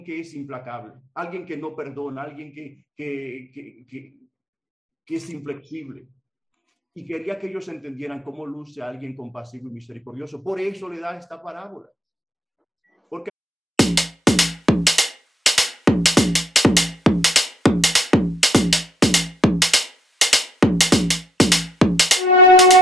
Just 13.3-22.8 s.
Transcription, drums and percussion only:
13.79 kick loud
13.79 closed hi-hat medium
13.97 closed hi-hat soft
14.27 kick loud
14.27 closed hi-hat medium
14.39 closed hi-hat medium
14.68 kick medium
14.87 closed hi-hat medium
14.98 closed hi-hat medium
15.46 closed hi-hat soft
15.58 closed hi-hat medium
15.87 kick medium
16.06 closed hi-hat medium
16.17 kick loud
16.17 closed hi-hat medium
16.35 closed hi-hat soft
16.56 closed hi-hat medium
16.65 kick loud
16.77 closed hi-hat medium
17.06 kick medium
17.24 closed hi-hat medium
17.36 closed hi-hat medium
17.66 kick loud
17.84 closed hi-hat soft
17.95 closed hi-hat medium
18.13 kick medium
18.43 closed hi-hat medium
18.55 kick loud
18.55 closed hi-hat medium
18.73 closed hi-hat soft
19.02 kick loud
19.02 closed hi-hat medium
19.14 closed hi-hat medium
19.44 kick medium
19.62 closed hi-hat medium
19.74 closed hi-hat medium
20.21 closed hi-hat soft
20.33 closed hi-hat medium
20.62 kick loud
20.81 closed hi-hat medium
20.92 kick loud
20.92 closed hi-hat medium
21.10 closed hi-hat soft
21.40 kick loud
21.40 closed hi-hat medium
21.52 closed hi-hat medium
21.81 kick medium
21.99 closed hi-hat soft
22.11 closed hi-hat medium
22.59 closed hi-hat soft
22.71 closed hi-hat medium

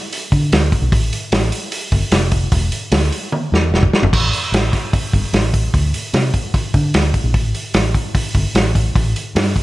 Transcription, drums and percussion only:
0.13 open hi-hat medium
0.32 kick medium
0.32 open hi-hat medium
0.52 snare loud
0.52 open hi-hat medium
0.72 kick medium
0.72 open hi-hat medium
0.92 kick loud
0.92 open hi-hat medium
1.13 open hi-hat medium
1.32 snare loud
1.32 open hi-hat medium
1.52 open hi-hat medium
1.72 open hi-hat medium
1.92 kick medium
1.92 open hi-hat medium
2.12 snare loud
2.12 open hi-hat medium
2.31 kick medium
2.31 open hi-hat medium
2.52 kick loud
2.52 open hi-hat medium
2.72 open hi-hat medium
2.92 snare loud
2.92 open hi-hat medium
3.03 snare soft
3.12 open hi-hat medium
3.32 high tom medium
3.54 snare medium
3.74 snare medium
3.83 kick medium
3.93 snare loud
4.03 floor tom medium
4.13 kick loud
4.13 crash loud
4.33 open hi-hat medium
4.54 snare loud
4.54 open hi-hat medium
4.73 kick medium
4.73 open hi-hat medium
4.93 kick loud
4.93 open hi-hat medium
5.13 kick medium
5.13 open hi-hat medium
5.33 snare loud
5.33 open hi-hat medium
5.54 kick medium
5.54 open hi-hat medium
5.74 kick loud
5.74 open hi-hat medium
5.94 open hi-hat medium
6.14 snare loud
6.14 open hi-hat medium
6.34 kick medium
6.34 open hi-hat medium
6.54 kick loud
6.54 open hi-hat medium
6.74 kick medium
6.74 open hi-hat medium
6.94 snare loud
6.94 open hi-hat medium
7.14 kick medium
7.14 open hi-hat medium
7.34 kick loud
7.34 open hi-hat medium
7.54 open hi-hat medium
7.74 snare loud
7.74 open hi-hat medium
7.94 kick medium
7.94 open hi-hat medium
8.15 kick loud
8.15 open hi-hat medium
8.35 kick medium
8.35 open hi-hat medium
8.55 snare loud
8.55 open hi-hat medium
8.75 kick medium
8.75 open hi-hat medium
8.95 kick loud
8.95 open hi-hat medium
9.16 open hi-hat medium
9.36 snare loud
9.36 open hi-hat medium
9.56 kick medium
9.56 open hi-hat medium

